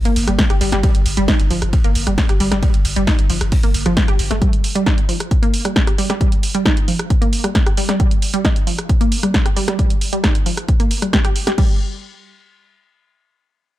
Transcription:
0.05 sub bass G1, synth arpeggio sound A#3, closed hi-hat
0.16 sub bass G1, open hi-hat, ride
0.28 sub bass G1, synth arpeggio sound G3, cross-stick, closed hi-hat
0.39 kick, snare, closed hi-hat, ride
0.50 sub bass G1, synth arpeggio sound G4, cross-stick, closed hi-hat, ride
0.61 sub bass G1, synth arpeggio sound G3, open hi-hat, ride
0.72 sub bass G1, synth arpeggio sound G3, cross-stick, snare, closed hi-hat
0.83 synth arpeggio sound G3, kick, closed hi-hat, ride
0.95 sub bass G1, closed hi-hat
1.06 sub bass G1, open hi-hat, ride
1.17 sub bass G1, synth arpeggio sound G3, snare, closed hi-hat
1.28 synth arpeggio sound D#4, kick, snare, closed hi-hat, ride
1.40 sub bass G1, snare, closed hi-hat
1.50 sub bass G1, synth arpeggio sound F3, open hi-hat, ride
1.62 sub bass G1, cross-stick, closed hi-hat
1.73 kick, closed hi-hat, ride
1.84 sub bass G1, synth arpeggio sound A#3, closed hi-hat
1.95 sub bass G1, open hi-hat, ride
2.07 sub bass G1, synth arpeggio sound G3, cross-stick, closed hi-hat
2.18 kick, snare, closed hi-hat, ride
2.29 sub bass G1, synth arpeggio sound G4, cross-stick, closed hi-hat
2.40 sub bass G1, synth arpeggio sound G3, open hi-hat, ride
2.51 sub bass G1, synth arpeggio sound G3, cross-stick, snare, closed hi-hat
2.63 synth arpeggio sound G3, kick, closed hi-hat, ride
2.74 sub bass G1, closed hi-hat, ride
2.85 sub bass G1, open hi-hat, ride
2.96 sub bass G1, synth arpeggio sound G3, closed hi-hat
3.07 synth arpeggio sound D#4, kick, snare, closed hi-hat, ride
3.19 sub bass G1, closed hi-hat
3.30 sub bass G1, synth arpeggio sound F3, open hi-hat, ride
3.41 sub bass G1, cross-stick, closed hi-hat, ride
3.52 kick, closed hi-hat, open hi-hat
3.63 sub bass G1, synth arpeggio sound A#3, closed hi-hat
3.74 sub bass G1, open hi-hat, ride
3.86 sub bass G1, synth arpeggio sound F3, cross-stick, closed hi-hat
3.97 synth arpeggio sound G3, kick, snare, closed hi-hat, ride
4.08 sub bass G1, synth arpeggio sound G4, cross-stick, closed hi-hat, ride
4.19 sub bass G1, open hi-hat, ride
4.31 sub bass G1, synth arpeggio sound A3, cross-stick, snare, closed hi-hat
4.42 synth arpeggio sound G3, kick, closed hi-hat
4.53 closed hi-hat
4.64 open hi-hat
4.75 synth arpeggio sound G3, closed hi-hat
4.86 synth arpeggio sound D#4, kick, snare, closed hi-hat
4.98 closed hi-hat
5.09 synth arpeggio sound F3, open hi-hat
5.20 cross-stick, closed hi-hat
5.31 kick, closed hi-hat
5.43 synth arpeggio sound A#3, closed hi-hat
5.54 open hi-hat
5.65 synth arpeggio sound G3, cross-stick, closed hi-hat
5.76 kick, snare, closed hi-hat
5.87 synth arpeggio sound G4, cross-stick, closed hi-hat
5.98 synth arpeggio sound G3, open hi-hat
6.10 synth arpeggio sound G3, cross-stick, snare, closed hi-hat
6.21 synth arpeggio sound G3, kick, closed hi-hat
6.32 closed hi-hat
6.43 open hi-hat
6.55 synth arpeggio sound G3, closed hi-hat
6.66 synth arpeggio sound D#4, kick, snare, closed hi-hat
6.77 closed hi-hat
6.88 synth arpeggio sound F3, open hi-hat
6.99 cross-stick, closed hi-hat
7.10 kick, closed hi-hat
7.22 synth arpeggio sound A#3, closed hi-hat
7.33 open hi-hat
7.44 synth arpeggio sound G3, cross-stick, closed hi-hat
7.55 kick, snare, closed hi-hat
7.67 synth arpeggio sound G4, cross-stick, closed hi-hat
7.77 synth arpeggio sound G3, open hi-hat
7.89 synth arpeggio sound G3, cross-stick, snare, closed hi-hat
8.00 synth arpeggio sound G3, kick, closed hi-hat
8.11 closed hi-hat
8.22 open hi-hat
8.34 synth arpeggio sound G3, closed hi-hat
8.45 synth arpeggio sound D#4, kick, snare, closed hi-hat
8.56 closed hi-hat
8.67 synth arpeggio sound F3, open hi-hat
8.79 cross-stick, closed hi-hat
8.89 kick, closed hi-hat
9.01 synth arpeggio sound A#3, closed hi-hat
9.12 open hi-hat
9.23 synth arpeggio sound G3, cross-stick, closed hi-hat
9.34 kick, snare, closed hi-hat
9.46 synth arpeggio sound G4, cross-stick, closed hi-hat
9.56 synth arpeggio sound G3, open hi-hat
9.68 synth arpeggio sound G3, cross-stick, snare, closed hi-hat
9.79 synth arpeggio sound G3, kick, closed hi-hat
9.90 closed hi-hat
10.01 open hi-hat
10.13 synth arpeggio sound G3, closed hi-hat
10.24 synth arpeggio sound D#4, kick, cross-stick, snare, closed hi-hat
10.35 closed hi-hat
10.46 synth arpeggio sound F3, open hi-hat
10.57 cross-stick, closed hi-hat
10.68 kick, closed hi-hat
10.80 synth arpeggio sound A#3, closed hi-hat
10.91 open hi-hat
11.02 synth arpeggio sound G3, cross-stick, closed hi-hat
11.13 synth arpeggio sound G4, kick, snare, closed hi-hat
11.25 synth arpeggio sound G4, cross-stick, closed hi-hat
11.36 open hi-hat
11.47 synth arpeggio sound G4, cross-stick, snare, closed hi-hat
11.58 synth arpeggio sound G3, kick, crash

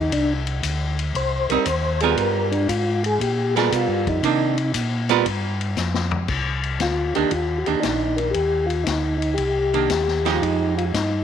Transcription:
Already playing: tonewheel organ D#2 D#4
0.11 tonewheel organ C2 D4, kick, ride
0.47 ride
0.63 tonewheel organ D2, kick, hi-hat pedal, ride
0.99 ride
1.15 tonewheel organ C2 C5, kick, ride
1.49 tonewheel organ C2 A#4, hollow-body jazz guitar G3 C4 D#4, ride
1.65 tonewheel organ D#2 C5, kick, hi-hat pedal, ride
2.00 hollow-body jazz guitar G3 B3 F4 A#4, tonewheel organ G#4, ride
2.17 tonewheel organ G2 A#4, kick, ride
2.51 tonewheel organ D4, ride
2.69 tonewheel organ G#2 F4, kick, hi-hat pedal, ride
3.04 tonewheel organ G#4, ride
3.20 tonewheel organ A#2 G4, kick, ride
3.56 hollow-body jazz guitar G3 B3 F4 A#4, tonewheel organ G#4, snare, ride
3.72 tonewheel organ B2, kick, hi-hat pedal, ride
3.76 tonewheel organ F4
3.88 tonewheel organ G2
4.05 tonewheel organ F2, kick, ride
4.09 tonewheel organ D#4
4.23 tonewheel organ C3, hollow-body jazz guitar D#3 A#3 D4, kick, ride
4.58 ride
4.74 tonewheel organ A#2, kick, hi-hat pedal, ride
5.09 hollow-body jazz guitar G3 B3 F4 A#4, ride
5.26 tonewheel organ G2, kick, ride
5.61 ride
5.77 tonewheel organ F2, snare, hi-hat pedal
5.94 snare
6.11 floor tom
6.28 tonewheel organ C2, kick, crash
6.63 ride
6.80 tonewheel organ D2 F4, kick, snare, hi-hat pedal, ride
7.15 tonewheel organ D2 G4, hollow-body jazz guitar D#3 A#3 D4, ride
7.31 tonewheel organ D#2 F4, kick, ride
7.58 tonewheel organ F#4
7.66 tonewheel organ D#2 G4, hollow-body jazz guitar D#3 A#3 D4, ride
7.80 tonewheel organ A#1 D4 D#4, kick, snare, hi-hat pedal, ride
8.17 tonewheel organ A#4, ride
8.31 tonewheel organ D#2 G4, kick, ride
8.66 tonewheel organ F4, ride
8.84 tonewheel organ D2 D#4, kick, snare, hi-hat pedal, ride
9.18 tonewheel organ D#4, ride
9.34 tonewheel organ G4, ride
9.38 tonewheel organ C2, kick
9.74 hollow-body jazz guitar D#3 A#3 D4, ride
9.89 tonewheel organ D#2, kick, snare, hi-hat pedal, ride
10.08 snare
10.25 hollow-body jazz guitar F3 G#3 D#4 G4, tonewheel organ F4, snare, ride
10.42 tonewheel organ F2 D#4, kick, ride
10.78 tonewheel organ F4, ride
10.94 tonewheel organ G2 D#4, kick, snare, hi-hat pedal, ride

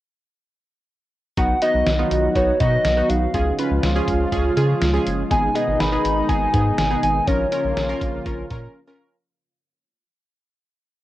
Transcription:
1.37 analog synth bass B1, analog synth pad D#3 F#3 B3 F#4, analog polysynth B3 D#4 F#4, soft synth lead F#5, kick, closed hi-hat
1.62 analog polysynth B3 D#4 F#4, soft synth lead D#5, closed hi-hat
1.74 analog synth bass B1
1.87 analog synth bass B1, snare, closed hi-hat
1.99 analog polysynth B3 D#4 F4
2.11 analog synth bass B1, soft synth lead D#5, closed hi-hat
2.35 analog synth bass B1, analog polysynth B3 D#4 F#4, soft synth lead C#5, kick, closed hi-hat
2.60 analog synth bass B2, analog polysynth B3 D#4 F#4, soft synth lead D#5, kick, closed hi-hat
2.85 analog synth bass B1, snare, closed hi-hat
2.97 analog polysynth B3 D#4 F#4
3.09 analog synth bass B1, soft synth lead F5, closed hi-hat
3.34 analog synth bass C#2, analog synth pad C#3 F3 G#3 F4, analog polysynth C#4 F4 G#4, kick, closed hi-hat
3.59 analog polysynth C#4 F4 B4, closed hi-hat
3.71 analog synth bass C#2
3.83 analog synth bass C#2, snare, closed hi-hat
3.96 analog polysynth C#4 F4 G#4
4.08 analog synth bass C#2, kick, closed hi-hat
4.32 analog synth bass C#2, analog polysynth C#4 F4 G#4, kick, closed hi-hat
4.57 analog synth bass C#3, analog polysynth C#4 F4 G#4, closed hi-hat
4.82 analog synth bass C#2, snare, closed hi-hat
4.94 analog polysynth C#4 F4 G#4
5.06 analog synth bass F#1, closed hi-hat
5.31 analog synth bass G#1, analog synth pad B2 D#3 D#4, analog polysynth B3 D#4 G#4, soft synth lead G#5, kick, closed hi-hat
5.55 analog polysynth B3 D#4 G#4, soft synth lead D#5, closed hi-hat
5.68 analog synth bass G#1
5.80 analog synth bass G#1, soft synth lead B5, snare, closed hi-hat
5.92 analog polysynth B3 D#4 G#4
6.05 analog synth bass G#1, closed hi-hat
6.29 analog synth bass G#1, analog polysynth B3 D#4 G#4, soft synth lead G#5, kick, closed hi-hat
6.54 analog synth bass G#2, analog polysynth B3 D#4 G#4, kick, closed hi-hat
6.78 analog synth bass G#1, soft synth lead G#5, snare, closed hi-hat
6.91 analog polysynth B3 D#4 G#4
7.03 analog synth bass G#1, soft synth lead G#5, closed hi-hat
7.27 analog synth bass A#1, analog synth pad C#3 F3 A#3 F4, analog polysynth C#4 F4 A#4, soft synth lead C#5, kick, closed hi-hat
7.52 analog polysynth C#4 F4 A#4, closed hi-hat
7.64 analog synth bass A#1
7.76 analog synth bass A#1, snare, closed hi-hat
7.89 analog polysynth C#4 F4 A#4
8.01 analog synth bass A#1, kick, closed hi-hat
8.26 analog synth bass A#1, analog polysynth C#4 F4 A#4, kick, closed hi-hat
8.50 analog synth bass A#2, analog polysynth C#4 F4 A#4, kick, closed hi-hat
8.87 analog polysynth C#4 F4 A#4

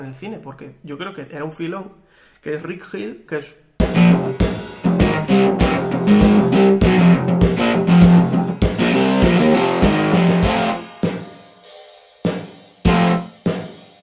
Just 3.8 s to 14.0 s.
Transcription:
3.80 kick, snare, tambourine
3.95 overdriven electric guitar A#2 F3, tambourine
4.10 overdriven electric guitar F2 C3, tambourine
4.25 muted overdriven electric guitar stroke, tambourine
4.40 kick, snare, crash
4.70 tambourine
4.85 overdriven electric guitar F2 C3
4.99 overdriven electric guitar G#2 D#3, kick, snare, tambourine, crash
5.14 muted overdriven electric guitar stroke
5.29 overdriven electric guitar C3 G3, tambourine
5.46 overdriven electric guitar F2 C3
5.59 overdriven electric guitar F2 C3, kick, snare, tambourine, crash
5.75 overdriven electric guitar F2 C3
5.92 overdriven electric guitar F2 C3, tambourine
6.07 overdriven electric guitar G#2 D#3 G#3
6.21 kick, snare, tambourine, crash
6.38 overdriven electric guitar F2 C3, tambourine
6.51 overdriven electric guitar C3 G3, tambourine
6.66 muted overdriven electric guitar stroke, tambourine
6.81 overdriven electric guitar B2 F#3, kick, snare, crash
6.98 overdriven electric guitar F2 C3
7.12 overdriven electric guitar F2 C3, tambourine
7.28 overdriven electric guitar F2 C3
7.40 kick, snare, tambourine, crash
7.57 overdriven electric guitar A#2 F3
7.72 overdriven electric guitar F2 C3, tambourine
7.87 overdriven electric guitar F2 C3 F3
8.02 kick, snare, tambourine, crash
8.17 overdriven electric guitar F2 C3
8.30 overdriven electric guitar F2 C3, tambourine
8.48 muted overdriven electric guitar stroke
8.62 kick, snare, tambourine, crash
8.79 overdriven electric guitar A#2 F3
8.92 overdriven electric guitar C3 G3 C4, tambourine
9.07 tambourine
9.22 overdriven electric guitar A#2 F3, kick, snare, crash
9.38 overdriven electric guitar D#3 A#3
9.53 overdriven electric guitar F2 C3 F3
9.67 tambourine
9.82 overdriven electric guitar G#2 D#3 G#3, kick, snare, tambourine, crash
10.13 overdriven electric guitar F2 C3 F3, snare, tambourine
10.28 snare
10.42 overdriven electric guitar F3 A3 C4 F4, kick, crash, tambourine
10.57 tambourine
10.74 tambourine
11.02 snare, open hi-hat, tambourine
11.34 tambourine
11.64 open hi-hat
11.95 tambourine
12.12 tambourine
12.24 snare, open hi-hat, tambourine
12.42 tambourine
12.85 overdriven electric guitar F3 A3 C4 F4, kick, open hi-hat, tambourine
13.00 tambourine
13.17 tambourine
13.46 snare, open hi-hat, tambourine
13.79 tambourine

